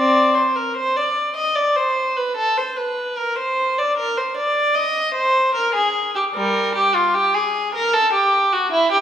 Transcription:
0.00 0.32 C4 medium
0.00 0.32 D5 medium
0.35 0.56 C5 medium
0.56 0.76 A#4 medium
0.76 0.96 C5 medium
0.96 1.36 D5 medium
1.36 1.56 D#5 medium
1.55 1.76 D5 medium
1.76 2.16 C5 medium
2.17 2.37 B4 medium
2.36 2.56 A4 medium
2.57 2.77 C5 medium
2.77 3.17 B4 medium
3.18 3.37 A#4 medium
3.38 3.77 C5 medium
3.78 3.97 D5 medium
3.97 4.16 A#4 medium
4.17 4.36 C5 medium
4.37 4.75 D5 medium
4.75 5.15 D#5 medium
5.14 5.54 C5 medium
5.54 5.74 A#4 medium
5.74 6.14 G#4 medium
6.15 6.23 G4 medium
6.35 6.72 G3 medium
6.35 6.74 A#4 medium
6.75 6.94 G4 medium
6.95 7.15 F4 medium
7.14 7.34 G4 medium
7.34 7.74 G#4 medium
7.75 7.93 A#4 medium
7.93 8.13 A4 loud
8.13 8.51 G4 medium
8.53 8.72 F#4 medium
8.72 8.91 E4 loud
8.92 9.01 G4 medium

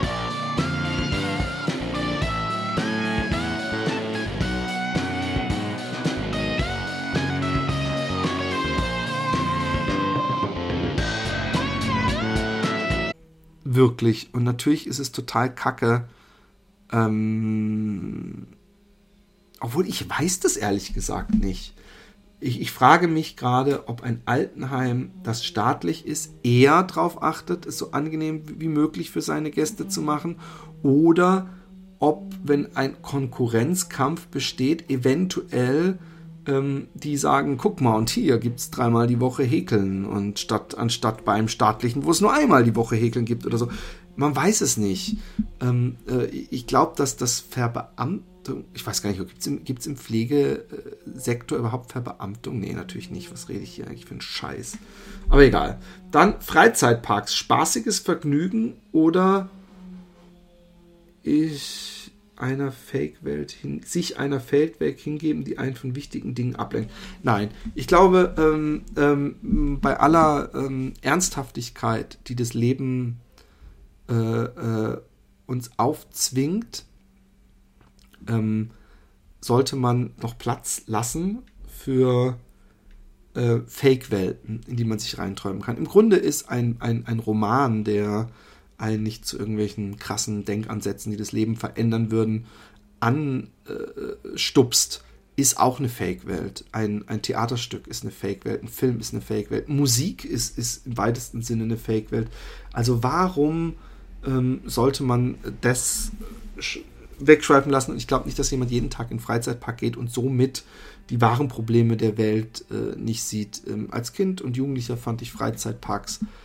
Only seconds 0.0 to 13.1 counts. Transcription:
0.03 0.25 A#1 medium
0.03 1.40 A#2 medium
0.03 0.58 D5 medium
0.03 kick loud
0.03 open hi-hat medium
0.30 0.55 D3 medium
0.30 open hi-hat soft
0.57 1.01 F2 medium
0.57 1.93 D3 medium
0.57 1.63 F5 medium
0.57 snare loud
0.57 open hi-hat medium
0.84 1.64 F3 medium
0.84 open hi-hat soft
0.99 kick medium
1.11 1.34 G2 medium
1.11 2.21 D4 medium
1.11 kick medium
1.11 open hi-hat medium
1.38 2.21 C4 medium
1.38 kick medium
1.38 open hi-hat medium
1.65 2.21 F3 medium
1.65 snare loud
1.65 open hi-hat medium
1.81 2.13 A#1 medium
1.94 2.21 D3 medium
1.94 2.20 D5 medium
1.94 open hi-hat soft
2.21 2.43 A1 medium
2.21 2.74 A2 medium
2.21 2.78 E5 medium
2.21 kick loud
2.21 open hi-hat medium
2.48 3.02 F#3 medium
2.48 open hi-hat soft
2.75 4.12 A2 medium
2.75 3.20 A2 medium
2.75 3.33 G#5 loud
2.75 snare loud
2.75 open hi-hat medium
3.03 3.86 F#3 medium
3.03 open hi-hat soft
3.18 kick medium
3.31 3.53 E2 medium
3.31 4.40 E4 medium
3.31 3.88 F#5 medium
3.31 kick loud
3.31 open hi-hat medium
3.59 4.41 C#4 medium
3.59 open hi-hat soft
3.72 4.15 A2 medium
3.86 4.67 F#3 medium
3.86 3.95 A5 medium
3.86 snare loud
3.86 open hi-hat medium
4.13 4.40 A2 medium
4.13 4.22 G#5 loud
4.13 open hi-hat soft
4.26 4.40 F#1 medium
4.40 4.62 B1 medium
4.40 4.93 B2 medium
4.40 6.33 F#5 medium
4.40 kick loud
4.40 open hi-hat medium
4.68 5.21 F#3 medium
4.68 open hi-hat medium
4.94 5.38 F#2 medium
4.94 6.29 B2 medium
4.94 snare loud
4.94 open hi-hat medium
5.22 6.03 F#3 medium
5.22 open hi-hat medium
5.36 kick medium
5.49 5.71 G#2 medium
5.49 6.59 D#4 medium
5.49 kick medium
5.49 open hi-hat medium
5.77 6.59 B3 medium
5.77 open hi-hat medium
5.92 snare soft
6.04 6.59 F#3 medium
6.04 snare loud
6.04 open hi-hat medium
6.17 6.50 G#1 medium
6.31 6.59 B2 medium
6.31 6.59 D#5 medium
6.31 open hi-hat soft
6.59 6.81 F#1 loud
6.59 7.96 F#2 medium
6.59 7.16 F#5 medium
6.59 kick loud
6.59 open hi-hat medium
6.87 7.14 C#3 medium
6.87 open hi-hat soft
7.13 7.57 F#2 medium
7.13 8.50 C#3 medium
7.13 7.28 G#5 loud
7.13 snare loud
7.13 open hi-hat medium
7.30 7.35 F#5 medium
7.42 8.22 F#3 medium
7.42 7.68 E5 medium
7.42 open hi-hat soft
7.55 kick medium
7.69 7.90 C#2 medium
7.69 8.79 C#4 medium
7.69 8.25 D#5 medium
7.69 kick medium
7.69 open hi-hat medium
7.84 snare soft
7.96 8.78 A#3 medium
7.96 open hi-hat soft
8.10 8.53 F#2 medium
8.23 8.78 F#3 medium
8.23 8.36 C#5 medium
8.23 snare loud
8.23 open hi-hat medium
8.39 8.52 C#5 medium
8.51 8.79 C#3 medium
8.51 10.43 C5 medium
8.51 open hi-hat soft
8.64 8.79 D#2 medium
8.78 9.00 A#1 medium
8.78 10.15 A#2 medium
8.78 kick loud
8.78 open hi-hat medium
9.07 9.32 D3 medium
9.07 open hi-hat medium
9.33 9.76 F2 medium
9.33 10.70 D3 medium
9.33 snare loud
9.33 open hi-hat medium
9.60 10.42 F3 medium
9.60 open hi-hat medium
9.74 kick medium
9.88 10.10 G2 medium
9.88 10.98 D4 medium
9.88 kick medium
9.88 snare medium
10.16 10.98 C4 medium
10.16 high tom medium
10.29 high tom medium
10.43 10.98 F3 medium
10.43 mid tom medium
10.56 10.89 F2 medium
10.70 10.98 D3 medium
10.70 floor tom medium
10.83 floor tom medium
10.98 11.09 A1 medium
10.98 11.79 A2 medium
10.98 kick loud
10.98 crash loud
11.25 11.47 F#1 medium
11.25 12.08 F#3 medium
11.25 closed hi-hat medium
11.53 12.07 F#1 medium
11.53 12.90 C#4 medium
11.53 12.06 C#5 medium
11.53 snare loud
11.53 closed hi-hat medium
11.80 12.89 A2 medium
11.80 closed hi-hat medium
12.08 12.63 F#3 medium
12.08 12.60 F#5 loud
12.08 kick loud
12.08 closed hi-hat medium
12.22 12.76 A2 medium
12.35 13.13 E4 medium
12.35 kick medium
12.35 closed hi-hat medium
12.63 13.13 F#3 medium
12.63 13.13 E5 medium
12.63 snare loud
12.63 closed hi-hat medium
12.78 snare soft
12.90 13.01 A1 medium
12.90 13.13 A2 medium
12.90 kick medium
12.90 closed hi-hat medium

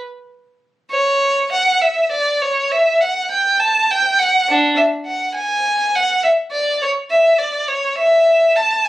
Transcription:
0.91 1.48 C#5 medium
1.52 1.81 F#5 medium
1.82 2.11 E5 medium
2.11 2.41 D5 medium
2.42 2.71 C#5 medium
2.71 3.01 E5 medium
3.01 3.30 F#5 medium
3.31 3.59 G5 medium
3.60 3.89 A5 medium
3.91 4.19 G5 medium
4.19 4.48 F#5 medium
4.49 4.77 D4 medium
4.77 4.85 E5 medium
5.06 5.35 F#5 medium
5.35 5.93 G#5 medium
5.95 6.24 F#5 medium
6.24 6.32 E5 medium
6.52 6.80 D5 medium
6.82 6.90 C#5 medium
7.11 7.38 E5 medium
7.39 7.68 D5 medium
7.68 7.97 C#5 medium
7.98 8.55 E5 medium
8.56 8.85 A5 medium
8.85 8.89 G#5 medium

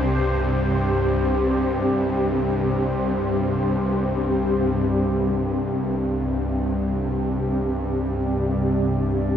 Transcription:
0.00 4.91 C2 medium
0.00 4.91 G2 medium
0.00 4.92 C4 medium
0.00 4.92 G4 medium
0.00 4.94 C5 medium
0.00 4.92 D5 medium
4.92 9.36 C2 medium
4.92 9.36 G2 medium
4.92 9.36 C4 medium
5.76 9.36 G4 medium
6.67 9.36 D5 medium

